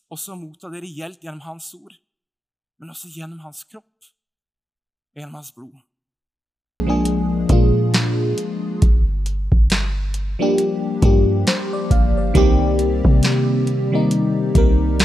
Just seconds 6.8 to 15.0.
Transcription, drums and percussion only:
7.05 closed hi-hat medium
7.49 kick medium
7.49 closed hi-hat medium
7.94 snare loud
7.94 closed hi-hat medium
8.38 closed hi-hat medium
8.82 kick loud
8.82 closed hi-hat medium
9.26 closed hi-hat medium
9.52 kick loud
9.70 snare loud
9.70 closed hi-hat medium
10.14 closed hi-hat medium
10.58 closed hi-hat medium
11.02 kick loud
11.02 closed hi-hat medium
11.47 snare loud
11.47 closed hi-hat medium
11.91 kick medium
11.91 closed hi-hat medium
12.35 kick loud
12.35 closed hi-hat medium
12.79 closed hi-hat medium
13.05 kick loud
13.23 snare loud
13.23 closed hi-hat medium
13.67 closed hi-hat medium
14.11 closed hi-hat medium
14.55 kick medium
14.55 closed hi-hat medium
15.00 snare loud
15.00 closed hi-hat medium

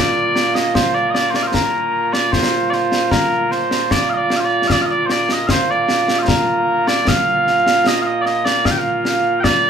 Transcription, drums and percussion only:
0.36 snare medium
0.55 snare medium
0.75 concert bass drum medium
0.75 snare loud
1.15 snare medium
1.34 snare medium
1.54 concert bass drum soft
1.54 snare medium
2.14 snare medium
2.33 concert bass drum medium
2.33 snare medium
2.72 snare soft
2.92 snare medium
3.11 concert bass drum medium
3.11 snare medium
3.51 snare soft
3.71 snare medium
3.91 concert bass drum medium
3.91 snare medium
4.30 snare medium
4.70 concert bass drum medium
4.70 snare loud
5.10 snare medium
5.29 snare medium
5.49 concert bass drum medium
5.49 snare loud
5.89 snare medium
6.08 snare medium
6.28 concert bass drum medium
6.28 snare loud
6.88 snare medium
7.07 concert bass drum medium
7.07 snare loud
7.47 snare soft
7.67 snare medium
7.87 snare loud
8.26 snare soft
8.46 snare medium
8.65 concert bass drum medium
8.65 snare medium
9.05 snare medium
9.44 concert bass drum medium
9.44 snare medium

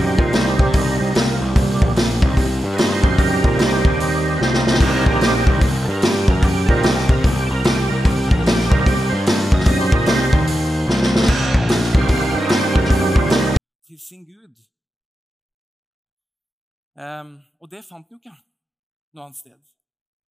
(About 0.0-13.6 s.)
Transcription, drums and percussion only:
0.19 kick medium
0.33 snare loud
0.33 open hi-hat medium
0.59 kick loud
0.73 kick medium
0.73 open hi-hat medium
1.15 snare loud
1.15 open hi-hat medium
1.56 kick loud
1.56 open hi-hat medium
1.82 kick medium
1.96 snare loud
1.96 open hi-hat medium
2.22 kick loud
2.37 kick medium
2.37 open hi-hat medium
2.78 snare loud
2.78 open hi-hat medium
3.04 kick loud
3.18 kick loud
3.18 open hi-hat medium
3.44 kick loud
3.59 snare loud
3.59 open hi-hat medium
3.85 kick loud
4.00 open hi-hat medium
4.41 snare medium
4.54 snare medium
4.67 snare medium
4.74 snare medium
4.80 kick loud
4.80 open hi-hat medium
4.80 crash medium
5.06 kick loud
5.21 snare loud
5.21 open hi-hat medium
5.47 kick loud
5.61 kick medium
5.61 open hi-hat medium
6.02 snare loud
6.02 open hi-hat medium
6.28 kick loud
6.42 kick loud
6.42 open hi-hat medium
6.69 kick loud
6.83 snare loud
6.83 open hi-hat medium
6.98 snare soft
7.09 kick loud
7.24 kick medium
7.24 open hi-hat medium
7.64 snare loud
7.64 open hi-hat medium
8.05 kick loud
8.05 open hi-hat medium
8.31 kick loud
8.46 snare loud
8.46 open hi-hat medium
8.60 snare soft
8.72 kick loud
8.86 kick medium
8.86 open hi-hat medium
9.26 snare loud
9.26 open hi-hat medium
9.52 kick loud
9.60 snare soft
9.66 kick loud
9.66 open hi-hat medium
9.92 kick loud
10.06 snare loud
10.06 open hi-hat medium
10.33 kick loud
10.47 open hi-hat medium
10.89 snare medium
11.03 snare medium
11.16 snare medium
11.22 snare medium
11.28 kick loud
11.28 crash loud
11.54 kick loud
11.69 snare loud
11.69 open hi-hat medium
11.83 snare soft
11.95 kick loud
12.08 kick medium
12.08 open hi-hat medium
12.49 snare loud
12.49 open hi-hat medium
12.76 kick medium
12.85 snare soft
12.90 kick loud
12.90 open hi-hat medium
13.16 kick loud
13.30 snare loud
13.30 open hi-hat medium

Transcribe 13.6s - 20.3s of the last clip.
til sin gud. Um, og det fant han jo ikke noe annet sted.